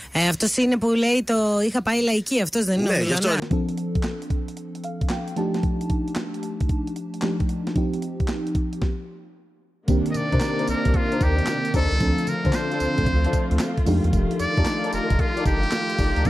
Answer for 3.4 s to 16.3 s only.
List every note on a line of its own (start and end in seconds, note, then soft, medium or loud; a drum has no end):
3.40 3.53 A#4 medium
3.40 snare medium
3.40 closed hi-hat soft
3.51 5.33 F3 medium
3.51 5.33 C4 medium
3.51 5.34 D4 medium
3.51 5.34 A4 medium
3.51 kick loud
3.51 closed hi-hat medium
3.69 closed hi-hat medium
3.78 closed hi-hat medium
3.95 kick loud
3.95 closed hi-hat medium
4.03 snare loud
4.03 clap medium
4.03 closed hi-hat medium
4.22 closed hi-hat soft
4.30 kick medium
4.30 closed hi-hat medium
4.48 closed hi-hat medium
4.57 closed hi-hat medium
4.75 closed hi-hat medium
4.84 5.09 F5 medium
4.84 closed hi-hat medium
5.01 kick medium
5.01 closed hi-hat soft
5.09 5.35 G5 medium
5.09 snare loud
5.09 clap medium
5.09 closed hi-hat medium
5.28 closed hi-hat soft
5.36 7.19 F3 medium
5.36 7.19 A3 medium
5.36 7.19 D4 medium
5.36 7.20 D#4 medium
5.36 7.20 G4 medium
5.36 5.62 A5 medium
5.36 closed hi-hat medium
5.54 snare medium
5.54 closed hi-hat soft
5.63 kick medium
5.63 closed hi-hat medium
5.81 closed hi-hat medium
5.90 kick medium
5.90 closed hi-hat medium
6.08 closed hi-hat soft
6.15 snare loud
6.15 clap medium
6.15 closed hi-hat medium
6.34 closed hi-hat medium
6.43 closed hi-hat medium
6.61 kick loud
6.61 closed hi-hat medium
6.69 kick medium
6.69 closed hi-hat medium
6.87 closed hi-hat medium
6.96 closed hi-hat medium
7.14 closed hi-hat soft
7.22 7.74 F3 medium
7.22 7.76 A3 medium
7.22 7.76 D4 medium
7.22 7.76 D#4 medium
7.22 7.76 G4 medium
7.22 snare loud
7.22 clap medium
7.22 closed hi-hat medium
7.40 kick medium
7.40 closed hi-hat medium
7.49 closed hi-hat medium
7.67 snare medium
7.67 closed hi-hat soft
7.75 8.80 F3 medium
7.75 8.80 C4 medium
7.75 8.80 D#4 medium
7.75 8.81 G4 medium
7.75 kick loud
7.75 closed hi-hat medium
7.94 closed hi-hat medium
8.02 closed hi-hat medium
8.20 kick loud
8.20 closed hi-hat medium
8.28 snare loud
8.28 clap medium
8.28 closed hi-hat medium
8.47 closed hi-hat medium
8.55 kick medium
8.55 closed hi-hat medium
8.73 closed hi-hat medium
8.82 kick loud
8.82 snare medium
9.88 10.02 C2 loud
9.88 11.98 C3 medium
9.88 11.96 D#3 medium
9.88 11.98 D#3 medium
9.88 11.98 A#3 medium
9.88 11.97 A#3 medium
9.88 11.97 C4 medium
9.88 11.98 D4 medium
9.88 11.97 D4 medium
9.88 11.97 G4 medium
9.88 kick loud
9.88 closed hi-hat medium
9.88 tambourine medium
10.06 closed hi-hat medium
10.11 10.22 C3 soft
10.11 10.18 D#5 medium
10.11 closed hi-hat medium
10.11 tambourine medium
10.17 10.69 D5 loud
10.32 10.39 C3 loud
10.32 10.47 D4 medium
10.32 10.47 D#4 medium
10.32 10.47 A#4 medium
10.32 10.47 C5 medium
10.32 kick loud
10.32 closed hi-hat medium
10.40 snare loud
10.40 clap medium
10.40 closed hi-hat medium
10.40 tambourine medium
10.58 10.73 D4 medium
10.58 10.73 D#4 medium
10.58 10.73 A#4 medium
10.58 10.73 C5 medium
10.58 closed hi-hat medium
10.68 10.75 C2 soft
10.68 10.98 A#4 loud
10.68 closed hi-hat medium
10.68 tambourine medium
10.85 10.92 C2 medium
10.85 kick loud
10.85 closed hi-hat medium
10.94 11.24 F4 loud
10.94 kick loud
10.94 closed hi-hat medium
11.12 11.26 D4 medium
11.12 11.26 D#4 medium
11.12 11.26 A#4 medium
11.12 11.27 C5 medium
11.12 closed hi-hat medium
11.21 11.41 D#2 loud
11.21 11.75 G4 loud
11.21 kick loud
11.21 closed hi-hat medium
11.21 tambourine medium
11.39 closed hi-hat medium
11.46 snare loud
11.46 clap medium
11.46 closed hi-hat medium
11.46 tambourine medium
11.65 closed hi-hat medium
11.74 11.88 D#2 loud
11.74 11.94 D4 medium
11.74 11.94 D#4 medium
11.74 12.30 A4 loud
11.74 11.95 A#4 medium
11.74 11.95 C5 medium
11.74 kick loud
11.74 open hi-hat medium
11.74 tambourine medium
11.92 11.99 C#2 medium
11.92 closed hi-hat medium
12.00 12.14 D2 loud
12.00 13.85 D3 medium
12.00 13.82 F3 medium
12.00 16.21 A3 medium
12.00 13.83 A3 medium
12.00 13.85 C4 medium
12.00 13.83 C4 medium
12.00 13.83 D4 medium
12.00 16.29 F4 medium
12.00 13.84 A4 medium
12.00 kick loud
12.00 closed hi-hat medium
12.00 tambourine medium
12.18 closed hi-hat medium
12.27 12.35 D3 medium
12.27 12.57 A#4 loud
12.27 closed hi-hat medium
12.27 tambourine medium
12.44 12.52 D3 medium
12.44 12.59 D4 medium
12.44 12.59 F4 medium
12.44 12.59 A4 medium
12.44 12.59 C5 medium
12.44 kick loud
12.44 closed hi-hat medium
12.53 13.61 C5 loud
12.53 snare loud
12.53 clap medium
12.53 closed hi-hat medium
12.53 tambourine loud
12.71 12.86 D4 medium
12.71 12.86 F4 medium
12.71 12.86 A4 medium
12.71 12.86 C5 medium
12.71 closed hi-hat medium
12.80 12.88 D2 soft
12.80 closed hi-hat medium
12.80 tambourine medium
12.98 13.05 D2 medium
12.98 kick loud
12.98 closed hi-hat medium
13.06 13.27 D2 loud
13.06 kick loud
13.06 closed hi-hat medium
13.24 13.39 D4 medium
13.24 13.39 F4 medium
13.24 13.39 A4 medium
13.24 13.39 C5 medium
13.24 closed hi-hat medium
13.33 kick loud
13.33 closed hi-hat medium
13.33 tambourine medium
13.51 13.58 D2 medium
13.51 closed hi-hat medium
13.59 snare loud
13.59 clap loud
13.59 closed hi-hat medium
13.59 tambourine medium
13.77 kick medium
13.77 closed hi-hat medium
13.86 14.00 F2 loud
13.86 16.23 D#3 medium
13.86 15.95 F3 medium
13.86 13.95 G#3 medium
13.86 15.95 D4 medium
13.86 15.95 D#4 medium
13.86 15.96 G4 medium
13.86 open hi-hat medium
13.86 tambourine medium
13.93 15.98 A3 medium
14.04 14.11 E2 medium
14.04 closed hi-hat medium
14.13 14.27 F1 loud
14.13 kick loud
14.13 closed hi-hat medium
14.13 tambourine medium
14.31 closed hi-hat medium
14.39 14.47 F2 soft
14.39 14.90 D5 loud
14.39 closed hi-hat medium
14.39 tambourine medium
14.57 14.64 F2 medium
14.57 14.71 D#4 medium
14.57 14.71 G4 medium
14.57 14.72 A4 medium
14.57 14.72 D5 medium
14.57 kick loud
14.57 closed hi-hat medium
14.65 snare loud
14.65 clap medium
14.65 closed hi-hat medium
14.65 tambourine medium
14.83 14.98 D#4 medium
14.83 14.98 G4 medium
14.83 14.98 A4 medium
14.83 14.98 D5 medium
14.83 closed hi-hat medium
14.93 15.00 F1 soft
14.93 15.22 A#4 loud
14.93 closed hi-hat medium
14.93 tambourine medium
15.10 15.17 F1 medium
15.10 kick loud
15.10 closed hi-hat medium
15.19 15.46 F4 loud
15.19 kick loud
15.19 closed hi-hat medium
15.36 15.51 D#4 medium
15.36 15.51 G4 medium
15.36 15.51 A4 medium
15.36 15.51 D5 medium
15.36 closed hi-hat medium
15.46 15.66 G1 medium
15.46 16.28 G4 loud
15.46 kick loud
15.46 closed hi-hat medium
15.46 tambourine medium
15.63 closed hi-hat medium
15.71 snare loud
15.71 clap medium
15.71 closed hi-hat medium
15.71 tambourine medium
15.90 closed hi-hat medium
15.98 16.13 G1 loud
15.98 16.19 D#4 medium
15.98 16.19 G4 medium
15.98 16.19 A4 medium
15.98 16.19 D5 medium
15.98 kick loud
15.98 open hi-hat medium
15.98 tambourine medium
16.16 16.24 D2 medium
16.16 closed hi-hat medium
16.25 16.29 D#2 loud
16.25 16.29 D#3 medium
16.25 16.29 F3 medium
16.25 16.29 A#3 medium
16.25 16.29 C4 medium
16.25 16.29 G4 medium
16.25 kick loud
16.25 closed hi-hat medium
16.25 tambourine medium